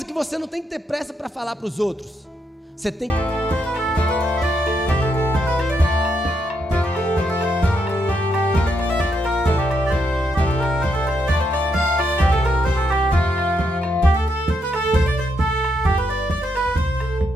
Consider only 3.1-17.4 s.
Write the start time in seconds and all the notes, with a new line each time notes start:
Already playing: A1 A2 E3 C4 E4
3.16 A4
3.27 A4
3.49 A2 E3 C4 E4 C5, bodhran
3.62 B4
3.74 A4, bodhran
3.78 A4
3.87 bodhran
3.95 D2 A2 D3 A3 F4 A4, bodhran
4.08 B4
4.20 C5
4.37 E5
4.41 A2 D3 A3 F4 D5, bodhran
4.66 D3 A3 F4 A4, bodhran
4.78 bodhran
4.86 C2 G2 E3 C4 E4 G4, bodhran
5.01 A4
5.14 A4
5.33 G2 E3 C4 E4 C5, bodhran
5.43 B4 C5
5.47 B4
5.58 E3 C4 E4 C5, bodhran
5.69 D5
5.79 D2 A2 D3 A3 F4 D5, bodhran
6.05 bodhran
6.25 A2 D3 A3 F4, bodhran
6.50 bodhran
6.60 bodhran
6.71 F2 C3 F3 A3 F4, bodhran
6.83 G4
6.94 A4, bodhran
7.16 C3 F3 A3 F4 C5, bodhran
7.29 A4
7.41 C5, bodhran
7.62 G2 A#2 D3 A3 G4 A#4, bodhran
7.76 A4
7.87 A4, bodhran
8.08 A#2 D3 A3 G4, bodhran
8.12 G4
8.32 G4, bodhran
8.53 A#1 A#2 D3 A#3 F4 A#4, bodhran
8.66 D5
8.73 D5
8.79 D5, bodhran
8.89 E5
8.99 A#2 D3 A#3 D5, bodhran
9.03 F4
9.11 C5
9.24 A#4, bodhran
9.44 C2 G2 D3 C4 E4 A4, bodhran
9.57 G4
9.70 G4, bodhran
9.86 C5 D5
9.91 G2 D3 C4 E4 C5, bodhran
10.34 C2 G2 D3 G4, bodhran
10.39 C4 E4
10.46 A4
10.51 A4
10.59 A#4, bodhran
10.81 G2 D3 C4 C5, bodhran
10.85 E4
10.93 A4
11.06 C5, bodhran
11.27 D2 A2 D3 A3 F4 D5, bodhran
11.40 C5
11.52 D5, bodhran
11.73 A2 D3 A3 F5, bodhran
11.77 F4
11.98 A3 F4 D5, bodhran
12.03 D3
12.18 C2 A#2 E3 G4, bodhran
12.22 C4 G4
12.31 A4
12.44 A#4, bodhran
12.64 A#2 E3 C4 C5, bodhran
12.69 G4
12.76 A4
12.90 G4, bodhran
13.10 F2 C3 F3 A3 F4, bodhran
13.38 bodhran
13.56 C3 F3 A3 F4, bodhran
13.81 F3 A3 F4, bodhran
14.02 D2 G4, bodhran
14.14 A4
14.28 A4
14.48 C5, bodhran
14.62 B4
14.73 A4, bodhran
14.84 bodhran
14.93 C2 C5, bodhran
15.06 D5
15.18 C5
15.39 A4, bodhran
15.64 bodhran
15.75 bodhran
15.85 G1 G4, bodhran
15.98 B4
16.09 D5
16.30 D5, bodhran
16.43 C5
16.55 B4, bodhran
16.66 bodhran
16.75 C2 C5, bodhran
17.00 A4, bodhran
17.21 bodhran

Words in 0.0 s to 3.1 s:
que você não tem que ter pressa para falar para os outros. Você tem